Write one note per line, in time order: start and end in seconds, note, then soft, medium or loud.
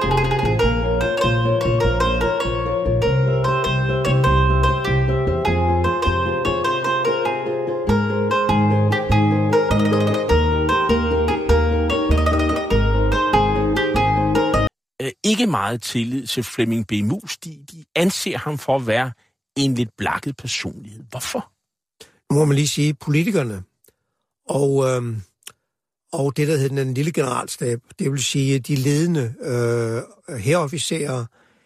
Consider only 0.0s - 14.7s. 0.00 0.30 F1 medium
0.00 0.42 C3 medium
0.00 0.16 C4 soft
0.00 0.17 F4 soft
0.00 0.17 G#4 soft
0.00 0.10 G#4 medium
0.11 0.16 G#4 medium
0.17 0.23 G#4 medium
0.23 0.41 C4 soft
0.23 0.42 F4 soft
0.23 0.42 G#4 medium
0.23 0.30 G#4 soft
0.31 0.38 G#4 medium
0.39 0.59 C4 soft
0.39 0.44 G#4 soft
0.43 0.56 A1 medium
0.43 0.59 F4 soft
0.43 0.59 G#4 medium
0.43 0.53 G#4 medium
0.59 1.02 A#1 medium
0.59 0.99 A#4 medium
0.64 1.03 A#3 medium
0.82 1.01 F4 soft
0.82 1.01 A#4 soft
0.82 1.02 C#5 soft
1.01 1.35 F4 soft
1.01 1.36 A#4 soft
1.01 1.16 C5 medium
1.01 1.36 C#5 soft
1.17 1.60 C5 medium
1.17 1.21 C#5 medium
1.24 1.50 A#1 medium
1.24 1.63 F3 medium
1.45 1.64 F4 soft
1.45 1.63 A#4 soft
1.45 1.64 C#5 medium
1.61 1.97 F4 soft
1.61 1.80 C#5 medium
1.65 1.78 A#1 medium
1.65 1.97 A#4 soft
1.65 1.97 C#5 soft
1.80 2.23 A#1 medium
1.80 2.23 F3 medium
1.80 2.00 A#4 medium
2.00 2.22 F4 soft
2.00 2.20 C5 medium
2.04 2.22 A#4 soft
2.04 2.22 C#5 soft
2.21 2.57 F4 soft
2.21 2.40 A#4 medium
2.21 2.56 A#4 soft
2.21 2.57 C#5 soft
2.40 2.85 C#5 medium
2.45 2.71 A#1 medium
2.45 2.84 F3 medium
2.65 2.84 F4 soft
2.65 2.84 A#4 soft
2.65 2.85 C#5 soft
2.85 2.98 A#1 medium
2.85 3.01 F4 soft
2.85 3.01 A#4 soft
2.85 3.01 C#5 soft
3.02 3.45 C2 medium
3.02 3.45 C4 soft
3.02 3.41 A#4 medium
3.26 3.46 G4 soft
3.26 3.47 C5 soft
3.26 3.47 E5 soft
3.44 3.80 G4 soft
3.44 3.63 C5 medium
3.44 3.80 C5 soft
3.44 3.80 E5 soft
3.64 3.92 C2 medium
3.64 4.06 G3 soft
3.64 4.03 C5 medium
3.89 4.06 G4 soft
3.89 4.07 C5 soft
3.89 4.07 E5 soft
4.05 4.19 C2 medium
4.05 4.40 G4 soft
4.05 4.40 C5 soft
4.05 4.10 C#5 medium
4.09 4.40 E5 soft
4.24 4.66 C2 medium
4.24 4.62 C5 medium
4.29 4.67 G3 medium
4.49 4.67 G4 soft
4.49 4.67 C5 soft
4.49 4.68 E5 soft
4.63 4.83 C5 medium
4.69 5.00 G4 soft
4.69 5.00 C5 soft
4.69 5.01 E5 soft
4.84 5.13 C2 medium
4.84 5.26 G3 medium
4.84 5.41 G4 medium
5.08 5.26 G4 medium
5.08 5.26 C5 soft
5.08 5.26 E5 medium
5.27 5.39 E2 medium
5.27 5.42 G4 soft
5.27 5.43 C5 soft
5.27 5.43 E5 medium
5.45 5.86 F2 medium
5.45 5.85 F3 medium
5.45 5.83 G#4 medium
5.68 5.84 F4 soft
5.68 5.85 G#4 soft
5.68 5.85 C5 soft
5.84 6.18 F4 soft
5.84 6.18 G#4 soft
5.84 6.01 C5 medium
5.84 6.18 C5 soft
6.02 6.45 C3 medium
6.02 6.41 C5 medium
6.06 6.32 F2 medium
6.25 6.44 F4 soft
6.25 6.43 G#4 soft
6.25 6.44 C5 medium
6.45 6.59 F2 medium
6.45 6.78 F4 soft
6.45 6.78 G#4 soft
6.45 6.78 C5 soft
6.45 6.64 C#5 medium
6.64 7.05 C3 medium
6.64 6.83 C5 medium
6.84 7.05 F4 soft
6.84 7.06 G#4 soft
6.84 7.04 C5 medium
6.84 7.06 C5 soft
7.05 7.39 F4 soft
7.05 7.40 G#4 soft
7.05 7.24 A#4 medium
7.05 7.40 C5 soft
7.25 7.66 C3 medium
7.25 7.69 G#4 medium
7.46 7.66 F4 soft
7.46 7.66 G#4 soft
7.46 7.67 C5 soft
7.67 7.83 F4 soft
7.67 7.84 G#4 soft
7.67 7.84 C5 soft
7.87 8.28 G#2 medium
7.87 8.27 G#3 medium
7.87 8.27 A#4 medium
8.10 8.29 G#4 soft
8.10 8.29 A#4 soft
8.10 8.30 C5 soft
8.30 8.63 G#4 soft
8.30 8.63 A#4 soft
8.30 8.49 C5 medium
8.30 8.63 C5 soft
8.49 8.88 G#2 medium
8.49 8.89 D#3 medium
8.49 8.87 G#4 medium
8.70 8.89 G#4 soft
8.70 8.89 A#4 soft
8.70 8.90 C5 medium
8.90 8.97 G4 medium
8.90 9.23 G#4 soft
8.90 9.23 A#4 soft
8.90 9.23 C5 medium
9.09 9.49 G#2 medium
9.09 9.50 D#3 medium
9.09 9.49 G#4 medium
9.31 9.49 G#4 soft
9.31 9.50 A#4 soft
9.31 9.50 C5 soft
9.50 9.82 G#4 soft
9.50 9.83 A#4 soft
9.50 9.70 A#4 medium
9.50 9.83 C5 soft
9.70 10.09 G#2 medium
9.70 10.10 D#3 medium
9.70 9.78 D#5 medium
9.79 9.84 D#5 medium
9.85 9.91 D#5 medium
9.91 10.08 G#4 soft
9.91 10.09 A#4 soft
9.91 10.09 C5 medium
9.91 9.99 D#5 medium
10.00 10.06 D#5 medium
10.07 10.25 G#4 soft
10.07 10.26 A#4 soft
10.07 10.26 C5 medium
10.07 10.13 D#5 medium
10.14 10.21 D#5 medium
10.28 10.69 D#2 medium
10.28 10.68 D#3 medium
10.28 10.68 A#4 medium
10.51 10.70 D#4 soft
10.51 10.71 G4 soft
10.51 10.71 A#4 soft
10.69 11.03 D#4 soft
10.69 11.03 G4 soft
10.69 11.03 A#4 medium
10.69 10.87 C5 medium
10.89 11.28 D#2 medium
10.89 11.28 A#3 medium
10.89 11.27 A#4 medium
11.10 11.28 D#4 medium
11.10 11.29 G4 soft
11.10 11.29 A#4 medium
11.28 11.62 D#4 soft
11.28 11.62 G4 soft
11.28 11.34 G#4 medium
11.28 11.62 A#4 soft
11.49 11.88 D#2 medium
11.49 11.88 A#3 medium
11.49 11.89 A#4 medium
11.71 11.90 D#4 soft
11.71 11.91 G4 soft
11.71 11.91 A#4 soft
11.90 12.24 D#4 soft
11.90 12.24 G4 soft
11.90 12.24 A#4 medium
11.90 12.08 C#5 medium
12.09 12.49 D#2 medium
12.09 12.50 A#3 medium
12.09 12.16 D#5 medium
12.18 12.25 D#5 medium
12.26 12.32 D#5 medium
12.31 12.50 D#4 soft
12.31 12.50 G4 soft
12.31 12.51 A#4 soft
12.31 12.38 D#5 soft
12.39 12.48 D#5 medium
12.49 12.67 D#4 soft
12.49 12.67 G4 soft
12.49 12.68 A#4 soft
12.49 12.55 D#5 medium
12.56 12.63 D#5 medium
12.70 13.11 G#1 medium
12.70 13.11 G#3 medium
12.70 13.11 A#4 medium
12.93 13.12 D#4 soft
12.93 13.12 G#4 soft
12.93 13.12 C5 soft
13.12 13.46 D#4 soft
13.12 13.46 G#4 soft
13.12 13.31 C5 medium
13.12 13.46 C5 soft
13.33 13.72 G#1 medium
13.33 13.73 D#3 medium
13.33 13.71 G#4 medium
13.55 13.74 D#4 medium
13.55 13.75 G#4 soft
13.55 13.74 C5 soft
13.75 14.07 D#4 soft
13.75 13.93 G4 medium
13.75 14.07 G#4 soft
13.75 14.07 C5 medium
13.94 14.33 G#1 medium
13.94 14.34 D#3 medium
13.94 14.32 G#4 medium
14.16 14.34 D#4 soft
14.16 14.34 G#4 soft
14.16 14.34 C5 soft
14.35 14.67 D#4 soft
14.35 14.66 G#4 soft
14.35 14.53 A#4 medium
14.35 14.67 C5 medium
14.54 14.67 G#1 medium
14.54 14.67 D#3 medium
14.54 14.67 D#5 medium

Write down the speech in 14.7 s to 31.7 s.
øh, ikke meget tillid til Flemming B. Mus. De, de anser ham for at være en lidt blakket personlighed. Hvorfor? Må man lige sige, politikerne og, øhm, og det, der hedder den lille generalstab, det vil sige de ledende øh, herofficerer,